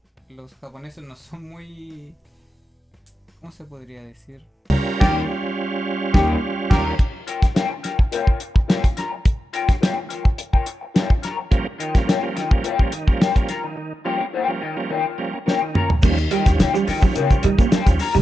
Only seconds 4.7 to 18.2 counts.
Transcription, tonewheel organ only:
\new Staff \with { instrumentName = "Tonewheel organ" } { \clef bass \time 4/4 \key ees \mixolydian \tempo 4 = 106 << { bes'4 r2. | r1 | r1 | <f g bes des'>16 r8 <f g bes des'>16 r16 <f g bes des'>16 r16 <f g bes des'>16 r16 <f g bes des'>16 r16 <f g bes des'>16 r16 <f g bes des'>16 r8 |
r8 <f g bes des'>16 <bes des'>16 r16 <f g bes des'>16 r16 <f g bes des'>16 r8 <f g bes des'>16 <bes des'>16 <bes des'>16 r16 <bes des'>16 r16 | <f g des'>16 r8 <f g des'>16 r16 <f g des'>16 r16 <f g des'>16 r16 <f g des'>16 r16 <f g des'>16 r16 <f g des'>16 r8 | } \\ { <g des' f'>1 | r1 | r1 | r8 ees16 r8. ees16 r8. ees16 r4 ees16 |
ees16 r4 r16 ees16 r16 ees16 r4 ees16 r8 | r8 ees16 r8. ees16 r8. ees16 r4 ees16 | } >> }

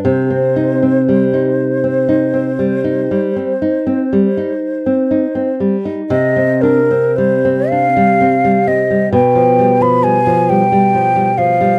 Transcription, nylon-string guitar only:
\new Staff \with { instrumentName = "Nylon-string guitar" } { \time 12/8 \key c \minor \tempo 4. = 40 c16 c'16 ees'16 c'16 g16 ees'8 c'16 ees'16 c'16 g16 ees'16 g16 c'16 ees'16 c'16 g16 ees'8 c'16 ees'16 c'16 g16 ees'16 | c16 c'16 d'16 c'16 g16 c'16 d'16 g16 c'16 g16 c'16 g16 b,16 f16 g16 f16 g16 f16 g16 g16 f16 g16 f16 g16 | }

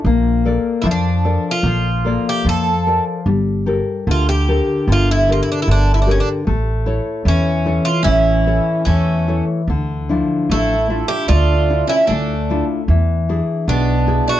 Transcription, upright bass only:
\new Staff \with { instrumentName = "Upright bass" } { \clef bass \time 2/4 \key d \minor \tempo 4 = 75 bes,,4 f,4 | bes,,4 f,4 | g,,4 d,4 | g,,4 g,,4 |
a,,4 e,4 | a,,4 e,4 | d,4 a,,4 | d,4 d,4 |
e,4 b,,4 | }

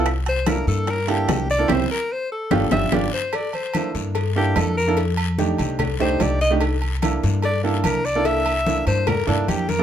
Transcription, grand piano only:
\new Staff \with { instrumentName = "Grand piano" } { \time 4/4 \key c \mixolydian \tempo 4 = 146 r4 <bes d' e' a'>4 r8 <bes d' e' a'>4 r16 <bes d' e' a'>16 | <c' e' g'>8 r4. <d' f' g'>8 <d' f' g'>8 <d' f' g'>8 r8 | r4 <bes d' e' a'>4 r8 <bes d' e' a'>4 r16 <bes d' e' a'>16 | r4 <a d' ees' g'>4 r8 <a d' ees' g'>4 r16 <a d' ees' g'>16 |
r4 <bes d' e' a'>4 r8 <bes d' e' a'>4 r16 <bes d' e' a'>16~ | <bes d' e' a'>8 r8 <bes d' e' a'>4 r8 <bes d' e' a'>4 r16 <bes d' e' a'>16 | }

